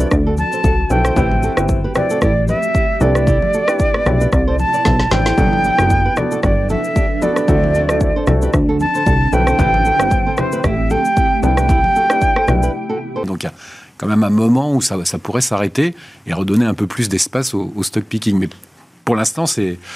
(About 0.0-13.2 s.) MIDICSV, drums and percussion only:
0, 0, Header, 1, 2, 480
1, 0, Start_track
1, 0, Tempo, 526316
1, 1064, Time_signature, 4, 2, 24, 8
1, 12075, End_track
2, 0, Start_track
2, 0, Title_t, "Drums"
2, 0, Note_on_c, 9, 82, 76
2, 87, Note_off_c, 9, 82, 0
2, 102, Note_on_c, 9, 82, 66
2, 105, Note_on_c, 9, 36, 111
2, 105, Note_on_c, 9, 37, 87
2, 194, Note_off_c, 9, 82, 0
2, 196, Note_off_c, 9, 36, 0
2, 196, Note_off_c, 9, 37, 0
2, 341, Note_on_c, 9, 82, 46
2, 350, Note_on_c, 9, 63, 76
2, 432, Note_off_c, 9, 82, 0
2, 441, Note_off_c, 9, 63, 0
2, 478, Note_on_c, 9, 82, 62
2, 569, Note_off_c, 9, 82, 0
2, 586, Note_on_c, 9, 36, 98
2, 586, Note_on_c, 9, 82, 78
2, 677, Note_off_c, 9, 82, 0
2, 678, Note_off_c, 9, 36, 0
2, 822, Note_on_c, 9, 82, 60
2, 826, Note_on_c, 9, 63, 77
2, 914, Note_off_c, 9, 82, 0
2, 917, Note_off_c, 9, 63, 0
2, 956, Note_on_c, 9, 37, 86
2, 959, Note_on_c, 9, 82, 82
2, 1047, Note_off_c, 9, 37, 0
2, 1050, Note_off_c, 9, 82, 0
2, 1063, Note_on_c, 9, 36, 118
2, 1064, Note_on_c, 9, 82, 78
2, 1070, Note_on_c, 9, 64, 82
2, 1154, Note_off_c, 9, 36, 0
2, 1155, Note_off_c, 9, 82, 0
2, 1161, Note_off_c, 9, 64, 0
2, 1200, Note_on_c, 9, 63, 77
2, 1292, Note_off_c, 9, 63, 0
2, 1302, Note_on_c, 9, 82, 57
2, 1394, Note_off_c, 9, 82, 0
2, 1434, Note_on_c, 9, 37, 97
2, 1438, Note_on_c, 9, 82, 82
2, 1525, Note_off_c, 9, 37, 0
2, 1530, Note_off_c, 9, 82, 0
2, 1538, Note_on_c, 9, 82, 82
2, 1542, Note_on_c, 9, 36, 95
2, 1629, Note_off_c, 9, 82, 0
2, 1634, Note_off_c, 9, 36, 0
2, 1778, Note_on_c, 9, 82, 55
2, 1785, Note_on_c, 9, 37, 86
2, 1795, Note_on_c, 9, 63, 78
2, 1795, Note_on_c, 9, 64, 79
2, 1870, Note_off_c, 9, 82, 0
2, 1876, Note_off_c, 9, 37, 0
2, 1887, Note_off_c, 9, 63, 0
2, 1887, Note_off_c, 9, 64, 0
2, 1915, Note_on_c, 9, 82, 78
2, 2007, Note_off_c, 9, 82, 0
2, 2022, Note_on_c, 9, 82, 65
2, 2024, Note_on_c, 9, 37, 94
2, 2025, Note_on_c, 9, 36, 112
2, 2113, Note_off_c, 9, 82, 0
2, 2116, Note_off_c, 9, 36, 0
2, 2116, Note_off_c, 9, 37, 0
2, 2261, Note_on_c, 9, 82, 47
2, 2270, Note_on_c, 9, 63, 76
2, 2353, Note_off_c, 9, 82, 0
2, 2362, Note_off_c, 9, 63, 0
2, 2397, Note_on_c, 9, 82, 59
2, 2489, Note_off_c, 9, 82, 0
2, 2506, Note_on_c, 9, 36, 97
2, 2506, Note_on_c, 9, 82, 77
2, 2597, Note_off_c, 9, 36, 0
2, 2597, Note_off_c, 9, 82, 0
2, 2741, Note_on_c, 9, 82, 57
2, 2746, Note_on_c, 9, 63, 77
2, 2833, Note_off_c, 9, 82, 0
2, 2837, Note_off_c, 9, 63, 0
2, 2875, Note_on_c, 9, 37, 83
2, 2878, Note_on_c, 9, 82, 80
2, 2966, Note_off_c, 9, 37, 0
2, 2969, Note_off_c, 9, 82, 0
2, 2983, Note_on_c, 9, 36, 115
2, 2983, Note_on_c, 9, 82, 82
2, 2991, Note_on_c, 9, 64, 75
2, 3074, Note_off_c, 9, 36, 0
2, 3074, Note_off_c, 9, 82, 0
2, 3082, Note_off_c, 9, 64, 0
2, 3122, Note_on_c, 9, 63, 83
2, 3213, Note_off_c, 9, 63, 0
2, 3222, Note_on_c, 9, 82, 59
2, 3313, Note_off_c, 9, 82, 0
2, 3354, Note_on_c, 9, 37, 99
2, 3358, Note_on_c, 9, 82, 79
2, 3445, Note_off_c, 9, 37, 0
2, 3449, Note_off_c, 9, 82, 0
2, 3458, Note_on_c, 9, 82, 79
2, 3462, Note_on_c, 9, 36, 97
2, 3549, Note_off_c, 9, 82, 0
2, 3554, Note_off_c, 9, 36, 0
2, 3596, Note_on_c, 9, 37, 94
2, 3687, Note_off_c, 9, 37, 0
2, 3700, Note_on_c, 9, 82, 52
2, 3706, Note_on_c, 9, 37, 80
2, 3715, Note_on_c, 9, 63, 73
2, 3715, Note_on_c, 9, 64, 78
2, 3791, Note_off_c, 9, 82, 0
2, 3798, Note_off_c, 9, 37, 0
2, 3806, Note_off_c, 9, 63, 0
2, 3806, Note_off_c, 9, 64, 0
2, 3837, Note_on_c, 9, 82, 75
2, 3928, Note_off_c, 9, 82, 0
2, 3943, Note_on_c, 9, 82, 64
2, 3945, Note_on_c, 9, 36, 107
2, 3945, Note_on_c, 9, 37, 88
2, 4034, Note_off_c, 9, 82, 0
2, 4037, Note_off_c, 9, 36, 0
2, 4037, Note_off_c, 9, 37, 0
2, 4183, Note_on_c, 9, 82, 45
2, 4191, Note_on_c, 9, 63, 71
2, 4274, Note_off_c, 9, 82, 0
2, 4282, Note_off_c, 9, 63, 0
2, 4318, Note_on_c, 9, 82, 60
2, 4409, Note_off_c, 9, 82, 0
2, 4424, Note_on_c, 9, 38, 55
2, 4427, Note_on_c, 9, 36, 99
2, 4427, Note_on_c, 9, 82, 79
2, 4434, Note_on_c, 9, 64, 78
2, 4515, Note_off_c, 9, 38, 0
2, 4518, Note_off_c, 9, 36, 0
2, 4518, Note_off_c, 9, 82, 0
2, 4525, Note_off_c, 9, 64, 0
2, 4556, Note_on_c, 9, 38, 61
2, 4647, Note_off_c, 9, 38, 0
2, 4662, Note_on_c, 9, 82, 57
2, 4664, Note_on_c, 9, 38, 87
2, 4667, Note_on_c, 9, 63, 83
2, 4753, Note_off_c, 9, 82, 0
2, 4755, Note_off_c, 9, 38, 0
2, 4758, Note_off_c, 9, 63, 0
2, 4796, Note_on_c, 9, 38, 89
2, 4799, Note_on_c, 9, 82, 80
2, 4887, Note_off_c, 9, 38, 0
2, 4890, Note_off_c, 9, 82, 0
2, 4904, Note_on_c, 9, 36, 116
2, 4904, Note_on_c, 9, 82, 77
2, 4912, Note_on_c, 9, 64, 81
2, 4995, Note_off_c, 9, 36, 0
2, 4996, Note_off_c, 9, 82, 0
2, 5004, Note_off_c, 9, 64, 0
2, 5042, Note_on_c, 9, 63, 79
2, 5133, Note_off_c, 9, 63, 0
2, 5143, Note_on_c, 9, 82, 56
2, 5235, Note_off_c, 9, 82, 0
2, 5275, Note_on_c, 9, 37, 95
2, 5279, Note_on_c, 9, 82, 84
2, 5366, Note_off_c, 9, 37, 0
2, 5370, Note_off_c, 9, 82, 0
2, 5379, Note_on_c, 9, 82, 82
2, 5383, Note_on_c, 9, 36, 91
2, 5470, Note_off_c, 9, 82, 0
2, 5474, Note_off_c, 9, 36, 0
2, 5620, Note_on_c, 9, 82, 53
2, 5627, Note_on_c, 9, 37, 84
2, 5636, Note_on_c, 9, 63, 78
2, 5636, Note_on_c, 9, 64, 75
2, 5712, Note_off_c, 9, 82, 0
2, 5718, Note_off_c, 9, 37, 0
2, 5728, Note_off_c, 9, 63, 0
2, 5728, Note_off_c, 9, 64, 0
2, 5757, Note_on_c, 9, 82, 79
2, 5848, Note_off_c, 9, 82, 0
2, 5863, Note_on_c, 9, 82, 61
2, 5866, Note_on_c, 9, 36, 110
2, 5866, Note_on_c, 9, 37, 87
2, 5955, Note_off_c, 9, 82, 0
2, 5957, Note_off_c, 9, 36, 0
2, 5957, Note_off_c, 9, 37, 0
2, 6103, Note_on_c, 9, 82, 45
2, 6112, Note_on_c, 9, 63, 72
2, 6194, Note_off_c, 9, 82, 0
2, 6203, Note_off_c, 9, 63, 0
2, 6239, Note_on_c, 9, 82, 58
2, 6330, Note_off_c, 9, 82, 0
2, 6347, Note_on_c, 9, 36, 101
2, 6347, Note_on_c, 9, 82, 76
2, 6439, Note_off_c, 9, 36, 0
2, 6439, Note_off_c, 9, 82, 0
2, 6583, Note_on_c, 9, 82, 57
2, 6588, Note_on_c, 9, 63, 79
2, 6674, Note_off_c, 9, 82, 0
2, 6679, Note_off_c, 9, 63, 0
2, 6716, Note_on_c, 9, 37, 86
2, 6719, Note_on_c, 9, 82, 79
2, 6807, Note_off_c, 9, 37, 0
2, 6810, Note_off_c, 9, 82, 0
2, 6824, Note_on_c, 9, 36, 117
2, 6824, Note_on_c, 9, 82, 81
2, 6832, Note_on_c, 9, 64, 76
2, 6915, Note_off_c, 9, 36, 0
2, 6915, Note_off_c, 9, 82, 0
2, 6924, Note_off_c, 9, 64, 0
2, 6963, Note_on_c, 9, 63, 80
2, 7054, Note_off_c, 9, 63, 0
2, 7064, Note_on_c, 9, 82, 55
2, 7155, Note_off_c, 9, 82, 0
2, 7195, Note_on_c, 9, 37, 96
2, 7199, Note_on_c, 9, 82, 82
2, 7286, Note_off_c, 9, 37, 0
2, 7291, Note_off_c, 9, 82, 0
2, 7298, Note_on_c, 9, 82, 76
2, 7303, Note_on_c, 9, 36, 97
2, 7390, Note_off_c, 9, 82, 0
2, 7394, Note_off_c, 9, 36, 0
2, 7539, Note_on_c, 9, 82, 53
2, 7546, Note_on_c, 9, 37, 86
2, 7556, Note_on_c, 9, 63, 77
2, 7556, Note_on_c, 9, 64, 79
2, 7630, Note_off_c, 9, 82, 0
2, 7637, Note_off_c, 9, 37, 0
2, 7647, Note_off_c, 9, 63, 0
2, 7647, Note_off_c, 9, 64, 0
2, 7676, Note_on_c, 9, 82, 74
2, 7768, Note_off_c, 9, 82, 0
2, 7783, Note_on_c, 9, 82, 64
2, 7785, Note_on_c, 9, 37, 90
2, 7786, Note_on_c, 9, 36, 104
2, 7874, Note_off_c, 9, 82, 0
2, 7876, Note_off_c, 9, 37, 0
2, 7877, Note_off_c, 9, 36, 0
2, 8023, Note_on_c, 9, 82, 46
2, 8031, Note_on_c, 9, 63, 71
2, 8114, Note_off_c, 9, 82, 0
2, 8123, Note_off_c, 9, 63, 0
2, 8158, Note_on_c, 9, 82, 60
2, 8250, Note_off_c, 9, 82, 0
2, 8267, Note_on_c, 9, 36, 96
2, 8267, Note_on_c, 9, 82, 77
2, 8358, Note_off_c, 9, 36, 0
2, 8358, Note_off_c, 9, 82, 0
2, 8503, Note_on_c, 9, 82, 57
2, 8507, Note_on_c, 9, 63, 78
2, 8594, Note_off_c, 9, 82, 0
2, 8598, Note_off_c, 9, 63, 0
2, 8636, Note_on_c, 9, 37, 85
2, 8639, Note_on_c, 9, 82, 79
2, 8727, Note_off_c, 9, 37, 0
2, 8730, Note_off_c, 9, 82, 0
2, 8744, Note_on_c, 9, 36, 122
2, 8745, Note_on_c, 9, 82, 79
2, 8751, Note_on_c, 9, 64, 79
2, 8835, Note_off_c, 9, 36, 0
2, 8836, Note_off_c, 9, 82, 0
2, 8843, Note_off_c, 9, 64, 0
2, 8882, Note_on_c, 9, 63, 78
2, 8973, Note_off_c, 9, 63, 0
2, 8983, Note_on_c, 9, 82, 56
2, 9075, Note_off_c, 9, 82, 0
2, 9116, Note_on_c, 9, 37, 96
2, 9120, Note_on_c, 9, 82, 84
2, 9207, Note_off_c, 9, 37, 0
2, 9211, Note_off_c, 9, 82, 0
2, 9219, Note_on_c, 9, 82, 80
2, 9223, Note_on_c, 9, 36, 93
2, 9310, Note_off_c, 9, 82, 0
2, 9314, Note_off_c, 9, 36, 0
2, 9459, Note_on_c, 9, 82, 54
2, 9466, Note_on_c, 9, 37, 81
2, 9476, Note_on_c, 9, 63, 77
2, 9476, Note_on_c, 9, 64, 77
2, 9551, Note_off_c, 9, 82, 0
2, 9557, Note_off_c, 9, 37, 0
2, 9567, Note_off_c, 9, 63, 0
2, 9567, Note_off_c, 9, 64, 0
2, 9596, Note_on_c, 9, 82, 76
2, 9687, Note_off_c, 9, 82, 0
2, 9703, Note_on_c, 9, 82, 63
2, 9705, Note_on_c, 9, 36, 111
2, 9705, Note_on_c, 9, 37, 89
2, 9794, Note_off_c, 9, 82, 0
2, 9797, Note_off_c, 9, 36, 0
2, 9797, Note_off_c, 9, 37, 0
2, 9942, Note_on_c, 9, 82, 45
2, 9950, Note_on_c, 9, 63, 75
2, 10033, Note_off_c, 9, 82, 0
2, 10041, Note_off_c, 9, 63, 0
2, 10078, Note_on_c, 9, 82, 61
2, 10169, Note_off_c, 9, 82, 0
2, 10186, Note_on_c, 9, 36, 99
2, 10186, Note_on_c, 9, 82, 75
2, 10277, Note_off_c, 9, 82, 0
2, 10278, Note_off_c, 9, 36, 0
2, 10422, Note_on_c, 9, 82, 59
2, 10426, Note_on_c, 9, 63, 84
2, 10513, Note_off_c, 9, 82, 0
2, 10517, Note_off_c, 9, 63, 0
2, 10555, Note_on_c, 9, 37, 86
2, 10558, Note_on_c, 9, 82, 80
2, 10647, Note_off_c, 9, 37, 0
2, 10650, Note_off_c, 9, 82, 0
2, 10663, Note_on_c, 9, 36, 113
2, 10664, Note_on_c, 9, 82, 77
2, 10671, Note_on_c, 9, 64, 79
2, 10755, Note_off_c, 9, 36, 0
2, 10755, Note_off_c, 9, 82, 0
2, 10762, Note_off_c, 9, 64, 0
2, 10800, Note_on_c, 9, 63, 81
2, 10891, Note_off_c, 9, 63, 0
2, 10904, Note_on_c, 9, 82, 57
2, 10995, Note_off_c, 9, 82, 0
2, 11035, Note_on_c, 9, 37, 99
2, 11040, Note_on_c, 9, 82, 80
2, 11126, Note_off_c, 9, 37, 0
2, 11131, Note_off_c, 9, 82, 0
2, 11139, Note_on_c, 9, 82, 79
2, 11143, Note_on_c, 9, 36, 94
2, 11230, Note_off_c, 9, 82, 0
2, 11234, Note_off_c, 9, 36, 0
2, 11277, Note_on_c, 9, 37, 93
2, 11368, Note_off_c, 9, 37, 0
2, 11380, Note_on_c, 9, 82, 54
2, 11386, Note_on_c, 9, 37, 85
2, 11395, Note_on_c, 9, 63, 73
2, 11395, Note_on_c, 9, 64, 75
2, 11471, Note_off_c, 9, 82, 0
2, 11477, Note_off_c, 9, 37, 0
2, 11486, Note_off_c, 9, 63, 0
2, 11486, Note_off_c, 9, 64, 0
2, 11516, Note_on_c, 9, 82, 77
2, 11608, Note_off_c, 9, 82, 0
2, 12075, End_track
0, 0, End_of_file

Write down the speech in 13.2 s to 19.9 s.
Donc il y a quand même un moment où ça, ça pourrait s'arrêter et redonner un peu plus d'espace au, au stock picking. Mais pour l'instant, c'est